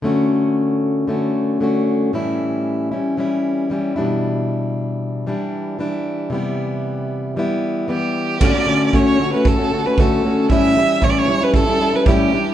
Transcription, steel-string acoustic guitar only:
\new Staff \with { instrumentName = "Steel-string acoustic guitar" } { \time 4/4 \key d \major \tempo 4 = 115 <d a cis' fis'>2 <d a cis' fis'>4 <d a cis' fis'>4 | <a, e g cis' e'>4. <g cis' e'>8 <e g cis' e'>4 <e g cis' e'>8 <b, e g d' e'>8~ | <b, e g d' e'>2 <e g d' e'>4 <e g d' e'>4 | <c e g b e'>2 <e g b e'>4 <e g b e'>4 |
<d a cis' fis'>16 <a cis' fis'>16 <d a cis' fis'>8 <d a cis' fis'>8 <d a cis' fis'>16 <a cis' fis'>8 <a cis' fis'>16 <d a cis' fis'>16 <a cis' fis'>16 <d a cis' fis'>8 <d a cis' fis'>8 | <a, e g cis' e'>8 <e g cis' e'>8 <a, e g cis' e'>8 <e g cis' e'>16 <g cis' e'>8 <g cis' e'>16 <e g cis' e'>16 <g cis' e'>16 <a, e g cis' e'>8 <e g d' e'>8 | }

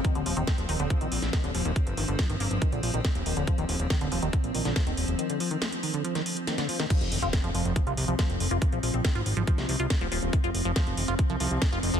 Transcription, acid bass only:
\new Staff \with { instrumentName = "Acid bass" } { \clef bass \time 4/4 \key ees \mixolydian \tempo 4 = 140 ees16 d16 f16 ees16 r8 ees16 d16 f16 ees16 r8 ees16 d16 f16 ees16 | r8 ees16 d16 f16 ees16 r8 ees16 d16 f16 ees16 r8 ees16 d16 | f16 ees16 r8 ees16 d16 f16 ees16 r8 ees16 d16 f16 ees16 r8 | ees16 d16 f16 ees16 r8 ees16 d16 f16 ees16 r8 ees16 d16 f16 ees16 |
f8 ees16 f'16 r16 f16 f8 ees16 f'16 r16 f16 f8 ees16 f'16 | r16 f16 f8 ees16 f'16 r16 f16 f8 ees16 f'16 r16 f16 f8 | ees16 f'16 r16 f16 f8 ees16 f'16 r16 f16 f8 ees16 f'16 r16 f16 | }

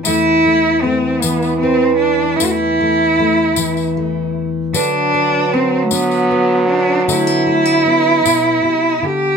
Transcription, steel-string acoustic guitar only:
\new Staff \with { instrumentName = "Steel-string acoustic guitar" } { \time 6/8 \key b \phrygian \tempo 4. = 51 << { a8 a8 a4 b'4 | a8 a8 a4 a4 | b'8 b'8 fis'4 b'4 | a16 b16 a16 b16 b2 | } \\ { <e, e>4. e4. | e,4. e4. | d4. d'4. | d4. b,8 c8 d8 | } >> }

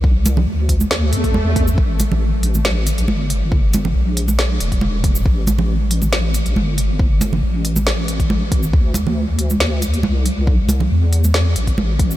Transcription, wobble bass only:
\new Staff \with { instrumentName = "Wobble bass" } { \clef bass \time 4/4 \key a \phrygian \tempo 4 = 138 c,4 d,4. e,4. | a,,2. r4 | r4 bes,,4. e,,4. | a,,2. g,,4~ |
g,,4 a,,2. | d,2. c,4~ | c,4 e,4. a,,4. | }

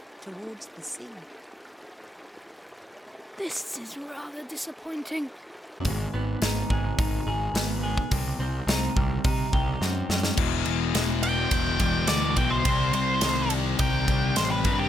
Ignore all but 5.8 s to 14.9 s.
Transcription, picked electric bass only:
\new Staff \with { instrumentName = "Picked electric bass" } { \clef bass \time 4/4 \key e \minor \tempo 4 = 106 gis,,8 gis,,8 gis,,8 gis,,8 gis,,8 gis,,8 gis,,4 | c,8 c,8 c,8 c,8 c8 c,8 fis,8 fis,8 | e,,8 e,,8 e,,4 e,,8 e,,8 d,8 b,,8 | c,8 c,8 c,4 c,8 c,8 a,,8 g,8 | }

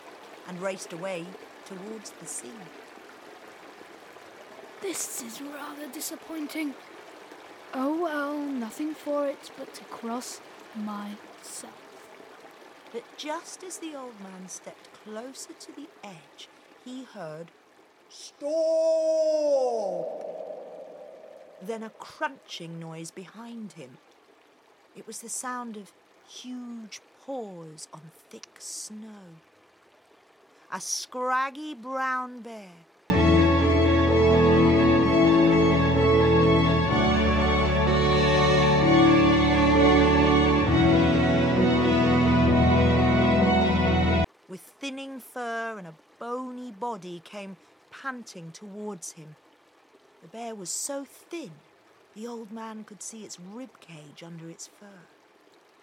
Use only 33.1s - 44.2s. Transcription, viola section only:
\new Staff \with { instrumentName = "Viola section" } { \time 4/4 \key a \major \tempo 4 = 64 a'16 cis''16 a'16 cis''16 a'16 cis''16 a'16 cis''16 a'16 cis''16 a'16 cis''16 a'16 cis''16 a'16 cis''16 | d''16 cis''16 d''16 cis''16 d''16 cis''16 d''16 cis''16 d''16 cis''16 d''16 cis''16 d''16 cis''16 d''16 cis''16 | fis'16 b'16 fis'16 b'16 fis'16 b'16 fis'16 b'16 fis'16 b'16 fis'16 b'16 fis'16 b'16 fis'16 b'16 | }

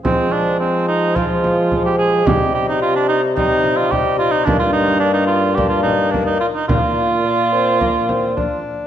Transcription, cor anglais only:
\new Staff \with { instrumentName = "Cor anglais" } { \time 4/4 \key f \dorian \tempo 4 = 108 c'8 d'8 c'8 ees'8 f'4~ f'16 g'16 aes'8 | g'8 g'16 ees'16 f'16 d'16 ees'8 ees'8. f'16 g'8 f'16 ees'16 | d'16 f'16 ees'8 d'16 ees'16 f'8 g'16 f'16 ees'8 d'16 ees'16 f'16 ees'16 | f'2.~ f'8 r8 | }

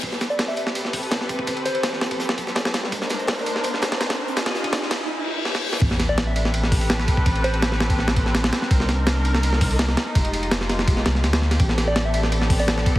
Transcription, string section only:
\new Staff \with { instrumentName = "String section" } { \time 4/4 \key a \minor \tempo 4 = 166 << { <g' a' b'>1~ | <g' a' b'>1 | <ees' bes' c''>1 | <g' aes' ees''>2 r2 |
<g' a' b'>1~ | <g' a' b'>1 | <d' ees' bes'>1 | <f' g'>1 |
<c' a'>1 | } \\ { c'1~ | c'1 | d'1 | f'2 r2 |
c'1~ | c'1~ | c'1 | aes1 |
b1 | } >> }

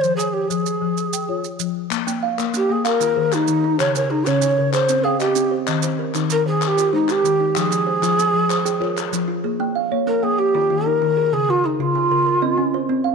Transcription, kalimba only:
<<
  \new Staff \with { instrumentName = "Kalimba" } { \time 12/8 \key bes \dorian \tempo 4. = 128 r1. | r4 f''8 bes'4 g''8 f''4 aes'8 g'4 ees'8 | g'4 aes'8 des'4 bes'8 aes'4 f''8 ees''4 c''8 | ees''4 bes'8 ees'4 c''8 bes'4 aes8 g'4 ees'8 |
g''4 c''8 f'4. c''4 bes'8 aes'4 f'8 | aes'4 f''8 des''4 g''8 g''8 g'8 f'8 ees'4 aes'8 | bes'4 aes'8 f'4 bes'8 bes'8 ees''8 des'8 c''4 f''8 | }
  \new Staff \with { instrumentName = "Kalimba" } { \clef bass \time 12/8 \key bes \dorian r1. | r8 bes4 r8 bes4 r8 ees4 r8 ees4 | r8 des4 r8 des4 r8 c'4 r8 c'4 | r8 ees4 r8 ees4 r8 g'4 r8 ees4 |
r8 f4 r8 f4 r8 aes'4 r8 f4 | r8 bes4 r8 bes4 r8 ees4 r8 ees4 | r8 des4 r8 des4 r8 c'4 r8 c'4 | }
>>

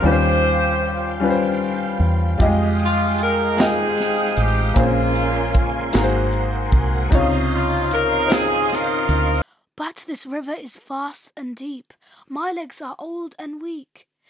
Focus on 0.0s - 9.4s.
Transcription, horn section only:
\new Staff \with { instrumentName = "Horn section" } { \time 6/8 \key ees \mixolydian \tempo 4. = 51 << { c''4. r4. | r8 f'8 bes'8 aes'4 g'8 | f'4. r4. | r8 f'8 bes'8 aes'8 bes'4 | } \\ { <f' g'>4. r4. | r4. <c' ees'>4. | <aes des'>4. r4. | r2 <ees' f'>4 | } >> }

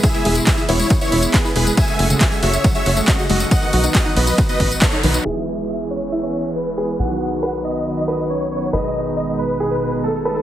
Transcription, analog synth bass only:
\new Staff \with { instrumentName = "Analog synth bass" } { \clef bass \time 4/4 \key e \major \tempo 4 = 138 r8 e,,8 r8 e,,8 r8 e,,8 r8 e,,8 | r8 fis,,8 r8 fis,,8 r8 fis,,8 r8 fis,,8 | r8 b,,8 r8 b,,8 r8 a,,8 r8 b,,8 | e,,1 |
b,,1 | gis,,1 | }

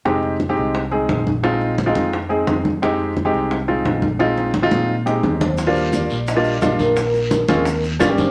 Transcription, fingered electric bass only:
\new Staff \with { instrumentName = "Fingered electric bass" } { \clef bass \time 4/4 \key ees \major \tempo 4 = 174 f,,4. c,4. bes,,4~ | bes,,4. f,4. f,4~ | f,4. c,4. bes,,4~ | bes,,4. bes,4. ees,4~ |
ees,4. bes,,4. bes,,4~ | bes,,4. ees,4. aes,,4 | }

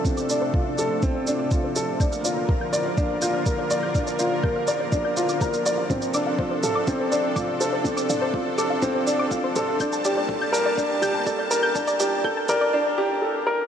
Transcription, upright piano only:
\new Staff \with { instrumentName = "Upright piano" } { \time 4/4 \key d \minor \tempo 4 = 123 c'8 d'8 f'8 a'8 c'8 d'8 f'8 a'8 | d'8 f'8 bes'8 d''8 d'8 f'8 bes'8 d''8 | d'8 f'8 bes'8 d''8 d'8 f'8 bes'8 d''8 | c'8 d'8 f'8 a'8 c'8 d'8 f'8 a'8 |
c'8 d'8 f'8 a'8 c'8 d'8 f'8 a'8 | d'8 g'8 a'8 bes'8 d'8 g'8 a'8 bes'8 | d'8 g'8 a'8 bes'8 d'8 g'8 a'8 bes'8 | }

